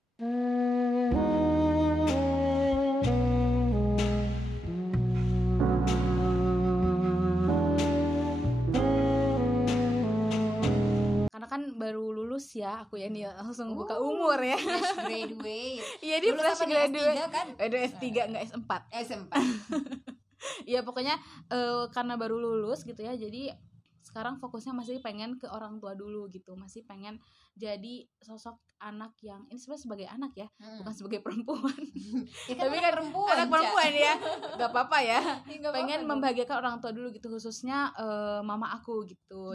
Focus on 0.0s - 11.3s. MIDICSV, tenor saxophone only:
0, 0, Header, 1, 2, 480
1, 0, Start_track
1, 0, Key_signature, 4, "major"
1, 0, Tempo, 950872
1, 561, Time_signature, 4, 2, 24, 8
1, 5694, End_track
2, 0, Start_track
2, 0, Title_t, "Tenor saxophone"
2, 0, Program_c, 0, 66
2, 102, Note_on_c, 0, 59, 72
2, 580, Note_on_c, 0, 63, 82
2, 587, Note_off_c, 0, 59, 0
2, 1059, Note_on_c, 0, 61, 74
2, 1066, Note_off_c, 0, 63, 0
2, 1534, Note_off_c, 0, 61, 0
2, 1546, Note_on_c, 0, 59, 66
2, 1878, Note_on_c, 0, 56, 60
2, 1886, Note_off_c, 0, 59, 0
2, 2162, Note_off_c, 0, 56, 0
2, 2358, Note_on_c, 0, 54, 74
2, 3777, Note_on_c, 0, 62, 68
2, 3784, Note_off_c, 0, 54, 0
2, 4321, Note_off_c, 0, 62, 0
2, 4410, Note_on_c, 0, 61, 78
2, 4732, Note_on_c, 0, 59, 66
2, 4740, Note_off_c, 0, 61, 0
2, 5062, Note_on_c, 0, 57, 65
2, 5069, Note_off_c, 0, 59, 0
2, 5381, Note_on_c, 0, 56, 62
2, 5389, Note_off_c, 0, 57, 0
2, 5694, Note_off_c, 0, 56, 0
2, 5694, End_track
0, 0, End_of_file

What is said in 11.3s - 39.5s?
Karena kan baru lulus ya aku ya nih langsung uh, buka umur ya. Fresh graduate. Iya di fresh graduate. kan? Aduh S3 enggak S4. S4. Iya pokoknya uh, karena baru lulus gitu ya. Jadi sekarang fokusnya masih pengen ke orang tua dulu gitu masih pengen jadi sosok anak yang ini sebenarnya sebagai anak ya hmm. bukan sebagai perempuan. Ya kan tapi kan perempuan anak perempuan ya. Nggak apa-apa ya, ya pengen apa membahagiakan orang tua dulu gitu khususnya uh, mama aku gitu.